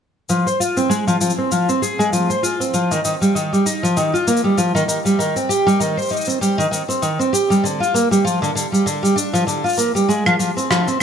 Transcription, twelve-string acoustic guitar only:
0.29 F3
0.46 C5
0.60 F4
0.77 C4
0.89 G#3
1.07 F3
1.21 F3
1.38 C4
1.52 F3
1.69 C4
1.82 G#4
1.99 G#3
2.13 F3
2.30 C5
2.43 F4
2.60 C4
2.74 F3
2.91 D#3
3.05 D#3
3.21 G3
3.35 D#3
3.52 G3
3.66 D#4
3.83 F3
3.97 D#3
4.14 F4
4.27 A#3
4.44 G3
4.58 F3
4.75 D#3
4.88 D#3
5.05 G3
5.19 D#3
5.36 C4
5.49 G4
5.66 G3
5.80 D#3
5.97 C5
6.11 D#4
6.27 C4
6.41 G3
6.58 D#3
6.71 D#3
6.88 C4
7.02 D#3
7.19 C4
7.33 G4
7.50 G3
7.64 D3
7.80 F4
7.94 A#3
8.11 G3
8.25 F3
8.42 D3
8.55 D3
8.72 G3
8.86 D3
9.03 G3
9.16 D4
9.33 F3
9.47 D3
9.64 F4
9.77 A#3
9.95 G3
10.08 G#3
10.26 F3
10.39 F3
10.57 C4
10.70 F3
10.87 C4

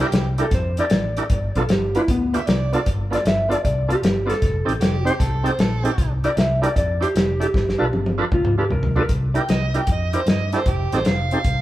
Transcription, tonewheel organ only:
0.01 E4 G4 A#4
0.38 D4 E4 G4 A#4
0.78 D4 E4 G4 A#4
1.17 D4 E4 G4 A#4
1.56 B3 D4 F4 A4
1.95 B3 D4 F4 B4
2.33 B3 D4 F4 G4
2.72 B3 D4 F4 A4
3.11 B3 D4 F4 A4
3.49 B3 D4 F4 A4
3.88 B3 D4 F4 A4
4.26 B3 D4 F4 A4
4.65 C4 D#4 G4 A4
5.05 C4 D#4 G4 C5
5.43 C4 D#4 G4 A4
5.83 C4 D#4 G4 A4
6.24 D4 E4 G4 A#4
6.62 D4 E4 G4 A#4
7.00 D4 E4 G4 C5
7.40 D4 E4 G4 A4
7.78 D4 F4 A4 B4
8.18 D4 F4 A4 B4
8.58 D4 F4 A4 B4
8.96 D4 F4 A4 B4
9.34 D4 E4 G4 A#4
9.74 D4 E4 G4 A#4
10.13 D4 E4 G4 A#4
10.53 D4 E4 G4 A4
10.93 C4 D#4 G4 A4
11.32 C4 D#4 G4 A4

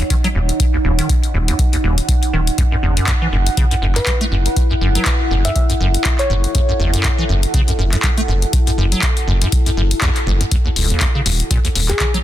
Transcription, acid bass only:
0.10 D#3
0.24 F#3
0.35 D#2
0.74 D#2
0.85 D#2
0.99 D#3
1.34 D#2
1.48 D#2
1.73 D#2
1.84 D#2
2.33 D#3
2.58 F#2
2.72 F#2
2.83 E2
2.97 F#2
3.22 E3
3.33 F#2
3.57 C#3
3.71 F#2
3.82 F#2
3.96 F#2
4.07 F#3
4.21 A3
4.32 F#2
4.71 F#2
4.81 F#2
4.95 F#3
5.31 F#2
5.45 F#2
5.70 F#2
5.80 F#2
6.30 G#2
6.55 F#2
6.69 F#2
6.80 E2
6.94 F#2
7.04 F#2
7.18 E3
7.29 F#2
7.54 C#3
7.68 F#2
7.79 F#2
7.93 F#2
8.04 F#3
8.18 A3
8.28 F#2
8.67 F#2
8.78 F#2
8.92 F#3
9.28 F#2
9.42 F#2
9.66 F#2
9.77 F#2
10.02 E2
10.27 F#1
10.41 F#2
10.51 D#2
10.65 D#2
10.76 C#2
10.90 D#2
11.15 C#3
11.26 D#2
11.51 A#2
11.65 D#2
11.75 D#2
11.89 D#2
12.00 D#3
12.14 F#3

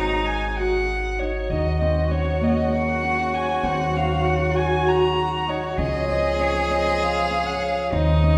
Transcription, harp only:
Already playing: C4 D#4
0.00 F#4
0.60 F#4
1.21 D#4
1.51 D#4
1.81 C4
2.11 C#4
2.41 A#3
3.03 C#4
3.63 C4
3.94 C#4
4.26 F#4
4.86 F#4
5.47 D#4
5.78 C#4
6.08 C4
6.39 C#4
6.70 C4
7.30 C#4
7.92 C4
8.23 C#4

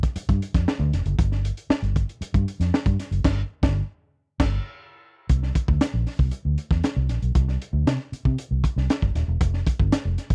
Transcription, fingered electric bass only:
0.16 muted fingered electric bass stroke
0.29 G2
0.55 F2
0.80 D2
0.92 F1
1.06 F#1
1.18 G1
1.70 muted fingered electric bass stroke
1.82 G1
2.21 muted fingered electric bass stroke
2.34 G2
2.60 F2
2.86 G2
3.11 F#1
3.24 G1
3.63 G1
4.40 G1
5.30 C2
5.68 D2
5.94 A#1
6.19 C2
6.45 D2
6.71 E2
6.96 C2
7.09 A#1
7.22 B1
7.35 C2
7.73 D2
7.86 C3
8.12 muted fingered electric bass stroke
8.25 C3
8.51 C2
8.76 C2
9.02 G1
9.15 D#1
9.28 E1
9.41 F1
9.80 G1
10.05 F1
10.30 G1

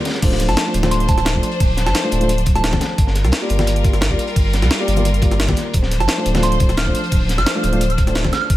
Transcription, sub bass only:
0.22 D1
0.49 G1
0.74 D1
1.60 D1
1.86 G1
2.12 D1
2.98 G1
3.24 C2
3.50 G1
4.36 G1
4.62 C2
4.88 G1
5.74 D1
6.00 G1
6.26 D1
7.12 D1
7.38 G1
7.64 D1
8.50 G1

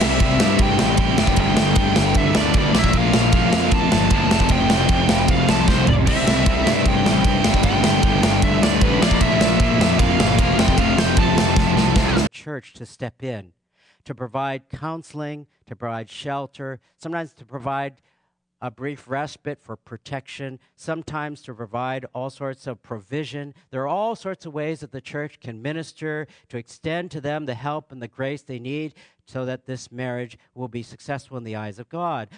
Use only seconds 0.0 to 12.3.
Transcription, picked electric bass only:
0.02 C2
0.20 C2
0.40 G2
0.59 G2
0.80 A1
0.98 A1
1.18 G1
1.37 G1
1.58 G1
1.76 G1
1.96 G1
2.15 G1
2.36 D2
2.54 D2
2.74 A#1
2.94 A#1
3.14 A#1
3.33 A#1
3.53 F2
3.71 F2
3.92 G1
4.11 G1
4.31 F1
4.50 F1
4.70 F1
4.89 F1
5.10 F1
5.28 F1
5.49 C2
5.68 C2
5.88 F1
6.07 C2
6.28 C2
6.46 C2
6.66 G2
6.86 G2
7.06 A1
7.25 G2
7.45 G1
7.63 G1
7.85 G1
8.03 G1
8.24 G1
8.42 G1
8.63 D2
8.82 A1
9.01 A#1
9.21 A#1
9.40 A#1
9.60 A#1
9.79 F2
9.99 F2
10.18 G1
10.39 E1
10.58 F1
10.78 F1
10.97 F1
11.17 F1
11.37 F1
11.56 F1
11.76 C2
11.96 C2
12.16 D2

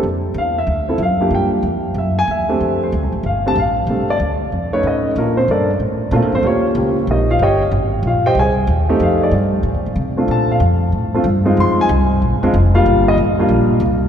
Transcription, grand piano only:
0.38 F5
0.58 E5
0.88 C4 E4 F4 A4
0.98 E5
1.02 F5
1.20 A#3 D4 F4 G4
1.34 G5
1.98 E5
2.19 G#5
2.31 E5
2.49 A3 C4 D4 G4
2.83 C5
3.26 F5
3.46 A3 C4 D4 G4 A5
3.59 F5
3.89 A3 C4 D4 G4
4.10 D5
4.73 A3 C#4 D#4 B4 C#5
4.87 D#5
5.18 A#3 D4 F4 A#4
5.37 C4 C5
5.51 D4 A4 A#4 D5
6.12 A3 C4 D4 F4 A#4
6.16 A#3 F4
6.35 C4 C5
6.44 A#3 C#4 F4 G4 A#4 C#5
6.77 A#3 C#4 F4 G4
7.11 D#4 G4 A#4 D#5
7.30 F4 F5
7.42 G4 C#5 D#5 G5
8.07 F4 F5
8.26 G4 C5 D#5 G5
8.39 G#4 C5 D#5 G#5
8.89 A3 C4 D#4 G4
9.03 F5
9.23 D5
10.17 A3 C4 D4 F4
10.31 A5
10.51 F5
11.14 A3 C4 D4 F4
11.45 G#3 C4 D#4 F4
11.60 C6
11.81 G#5
12.43 G#3 C4 D4 F4
12.74 G3 A#3 D4 F4 F5
13.08 D#5
13.39 G3 A#3 D4 F4

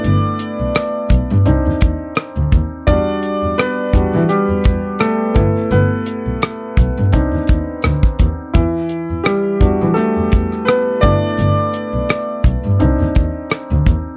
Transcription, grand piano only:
Already playing: A3 B3 D4 E4 D5
1.45 C4 D4 D#4
2.87 G3 D4 F#4 D5
3.58 B3 B4
3.94 G3 D4 F#4
4.29 G3 G4
5.00 A3 A4
5.34 A3 B3 E4
5.71 B3 B4
7.12 C4 D4 D#4
8.53 E3 E4
9.24 G3 G4
9.61 G3 D4 F#4
9.94 A3 A4
10.65 B3 B4
11.01 A3 B3 D4 E4 D5
12.79 C4 D4 D#4

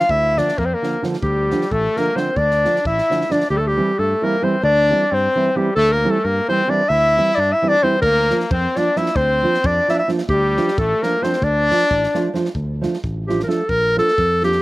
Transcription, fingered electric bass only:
0.10 D2
0.59 F2
1.23 D2
1.72 A1
2.36 D2
2.85 A1
3.50 D2
3.99 G2
4.63 D2
5.12 G2
5.77 D2
6.25 G2
6.90 D2
7.37 G2
8.02 D2
8.51 F2
9.15 D2
9.64 F2
10.29 D2
10.78 A1
11.42 D2
11.91 A1
12.56 D2
13.04 A1
13.70 A#1
14.19 F2

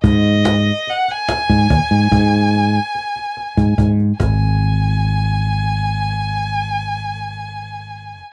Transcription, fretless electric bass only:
0.04 G#2
1.49 G#2
1.70 D#2
1.91 G#2
2.11 G#2
3.57 G#2
3.78 G#2
4.20 G#1

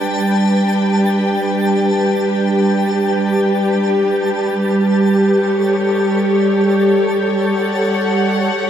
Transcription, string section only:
Already playing: G3 D4 G4 B4 G5
5.40 C#5
5.53 A4
7.59 F#5

